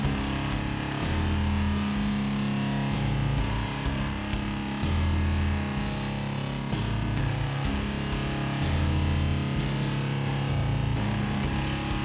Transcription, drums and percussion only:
0.05 kick, open hi-hat
0.52 kick
1.00 snare, open hi-hat
1.75 snare
1.96 open hi-hat
2.91 snare, open hi-hat
3.38 kick
3.85 kick, open hi-hat
4.33 kick
4.80 snare, open hi-hat
5.75 open hi-hat
6.70 snare, open hi-hat
7.17 kick
7.65 kick, open hi-hat
8.12 kick
8.60 snare, open hi-hat
9.58 snare
9.81 snare
10.26 high tom
10.49 mid tom
10.96 floor tom
11.20 floor tom
11.43 kick, crash
11.91 kick

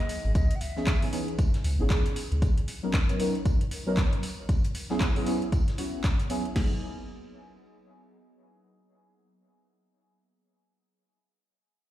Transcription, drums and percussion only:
0.09 open hi-hat, tambourine
0.35 kick, closed hi-hat, tambourine
0.51 closed hi-hat
0.61 open hi-hat, tambourine
0.77 snare
0.87 kick, snare, clap, closed hi-hat, tambourine
1.02 open hi-hat
1.13 open hi-hat, tambourine
1.28 closed hi-hat
1.39 kick, closed hi-hat, tambourine
1.54 snare, closed hi-hat
1.64 open hi-hat, tambourine
1.90 kick, snare, clap, closed hi-hat, tambourine
2.06 closed hi-hat
2.16 open hi-hat, tambourine
2.32 closed hi-hat
2.42 kick, closed hi-hat, tambourine
2.58 closed hi-hat
2.68 open hi-hat, tambourine
2.93 kick, snare, clap, closed hi-hat, tambourine
3.09 closed hi-hat
3.20 open hi-hat, tambourine
3.35 closed hi-hat
3.45 kick, closed hi-hat, tambourine
3.61 closed hi-hat
3.71 open hi-hat, tambourine
3.97 kick, snare, clap, closed hi-hat, tambourine
4.13 closed hi-hat
4.23 open hi-hat, tambourine
4.49 kick, closed hi-hat, tambourine
4.64 closed hi-hat
4.75 open hi-hat, tambourine
4.90 snare
5.00 kick, snare, clap, closed hi-hat, tambourine
5.16 open hi-hat
5.26 open hi-hat, tambourine
5.42 closed hi-hat
5.52 kick, closed hi-hat, tambourine
5.68 snare, closed hi-hat
5.78 open hi-hat, tambourine
6.04 kick, snare, clap, closed hi-hat, tambourine
6.20 closed hi-hat
6.30 open hi-hat, tambourine
6.45 closed hi-hat
6.56 kick, snare, crash

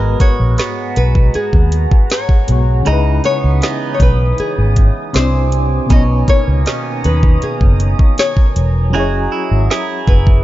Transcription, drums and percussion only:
0.20 kick, closed hi-hat
0.58 snare, closed hi-hat
0.96 closed hi-hat
1.15 kick
1.34 closed hi-hat
1.53 kick
1.72 closed hi-hat
1.91 kick
2.10 snare, closed hi-hat
2.29 kick
2.48 closed hi-hat
2.86 closed hi-hat
3.24 closed hi-hat
3.62 snare, closed hi-hat
4.00 kick, closed hi-hat
4.38 closed hi-hat
4.76 kick, closed hi-hat
5.14 snare, closed hi-hat
5.52 closed hi-hat
5.90 kick, closed hi-hat
6.28 kick, closed hi-hat
6.66 snare, closed hi-hat
7.04 closed hi-hat
7.23 kick
7.42 closed hi-hat
7.61 kick
7.80 closed hi-hat
7.99 kick
8.18 snare, closed hi-hat
8.37 kick
8.56 closed hi-hat
9.71 snare
10.08 kick
10.27 kick

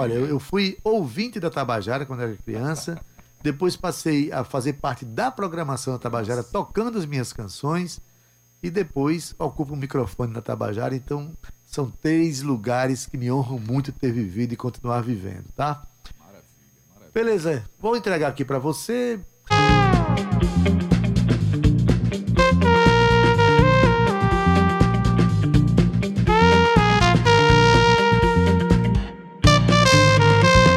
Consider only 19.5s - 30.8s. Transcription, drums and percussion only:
19.69 kick, closed hi-hat
19.82 closed hi-hat
19.93 kick, snare, closed hi-hat
20.17 closed hi-hat
20.32 closed hi-hat
20.42 kick, open hi-hat
20.67 closed hi-hat
20.81 closed hi-hat
20.91 kick, snare, closed hi-hat
21.05 closed hi-hat
21.16 kick, snare, closed hi-hat
21.30 snare, closed hi-hat
21.41 open hi-hat
21.54 closed hi-hat
21.64 kick, closed hi-hat
21.78 closed hi-hat
21.89 kick, snare, closed hi-hat
22.03 snare
22.13 closed hi-hat
22.27 closed hi-hat
22.37 kick, snare, open hi-hat
22.51 closed hi-hat
22.62 closed hi-hat
22.76 closed hi-hat
22.86 kick, snare, closed hi-hat
23.00 snare, closed hi-hat
23.10 kick, closed hi-hat
23.23 snare, closed hi-hat
23.34 open hi-hat
23.48 snare
23.59 kick, closed hi-hat
23.73 closed hi-hat
23.83 kick, snare, closed hi-hat
24.07 snare, closed hi-hat
24.21 snare, closed hi-hat
24.31 kick, open hi-hat
24.55 snare, closed hi-hat
24.69 closed hi-hat
24.80 kick, snare, closed hi-hat
24.94 closed hi-hat
25.05 kick, snare, closed hi-hat
25.18 snare, closed hi-hat
25.29 open hi-hat
25.42 closed hi-hat
25.54 kick, closed hi-hat
25.68 closed hi-hat
25.78 kick, snare, closed hi-hat
25.92 snare
26.03 closed hi-hat
26.16 snare, closed hi-hat
26.27 kick, open hi-hat
26.41 closed hi-hat
26.52 snare, closed hi-hat
26.65 closed hi-hat
26.76 kick, snare, closed hi-hat
26.90 snare, closed hi-hat
27.00 kick, closed hi-hat
27.14 snare, closed hi-hat
27.25 open hi-hat
27.49 kick, closed hi-hat
27.63 closed hi-hat
27.74 kick, snare, closed hi-hat
27.88 snare
27.98 closed hi-hat
28.12 snare, closed hi-hat
28.22 kick, open hi-hat
28.46 snare, closed hi-hat
28.60 closed hi-hat
28.70 kick, snare, closed hi-hat
28.84 closed hi-hat
28.95 kick, crash
29.44 kick, crash
29.68 snare, ride bell
29.82 snare
29.92 ride bell
30.07 snare
30.17 ride bell
30.30 snare, ride bell
30.41 ride bell
30.55 kick
30.65 snare, ride bell

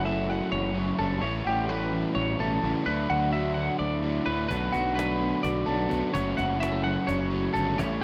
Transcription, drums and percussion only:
4.51 cajon bass
4.74 cajon bass
4.99 cajon slap
5.22 cajon slap
5.44 cajon bass
5.69 cajon slap
5.91 cajon bass
6.15 cajon bass
6.38 cajon bass, cajon slap
6.63 cajon slap
6.85 cajon slap
7.09 cajon bass, cajon slap
7.32 cajon slap
7.55 cajon bass, cajon slap
7.79 cajon bass

